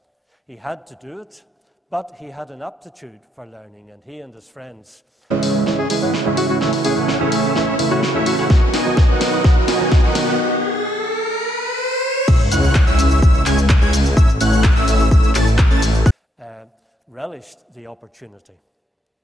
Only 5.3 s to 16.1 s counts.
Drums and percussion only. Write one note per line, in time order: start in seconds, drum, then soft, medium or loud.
5.43 open hi-hat loud
5.66 snare soft
5.90 open hi-hat loud
6.14 snare medium
6.37 open hi-hat loud
6.61 snare medium
6.73 open hi-hat medium
6.85 open hi-hat loud
7.08 snare medium
7.32 open hi-hat loud
7.56 snare medium
7.79 open hi-hat loud
8.03 snare medium
8.26 open hi-hat loud
8.50 kick loud
8.50 snare medium
8.74 snare medium
8.74 open hi-hat loud
8.97 kick loud
8.97 snare medium
9.21 snare medium
9.21 open hi-hat loud
9.44 kick loud
9.44 snare medium
9.68 snare medium
9.68 open hi-hat loud
9.92 kick loud
9.92 snare medium
10.15 snare medium
10.15 open hi-hat loud
12.28 kick loud
12.28 crash loud
12.28 shaker soft
12.40 shaker soft
12.52 open hi-hat loud
12.52 shaker medium
12.64 shaker soft
12.75 kick loud
12.75 clap loud
12.75 shaker soft
12.87 shaker soft
12.99 open hi-hat loud
12.99 shaker medium
13.11 shaker soft
13.22 kick loud
13.22 shaker soft
13.35 shaker soft
13.46 clap medium
13.46 open hi-hat loud
13.46 shaker medium
13.58 shaker soft
13.69 kick loud
13.69 clap loud
13.69 shaker soft
13.82 shaker soft
13.93 open hi-hat loud
13.93 shaker medium
14.06 shaker soft
14.17 kick loud
14.17 shaker soft
14.29 shaker soft
14.41 open hi-hat loud
14.41 shaker medium
14.53 shaker soft
14.64 kick loud
14.64 clap loud
14.64 shaker soft
14.76 shaker soft
14.88 open hi-hat loud
14.88 shaker medium
15.00 shaker soft
15.11 kick loud
15.11 shaker soft
15.24 shaker soft
15.35 clap medium
15.35 open hi-hat loud
15.35 shaker medium
15.47 shaker soft
15.58 kick loud
15.58 clap loud
15.58 shaker soft
15.71 shaker soft
15.82 open hi-hat loud
15.82 shaker medium
15.95 shaker soft
16.06 kick loud
16.06 shaker soft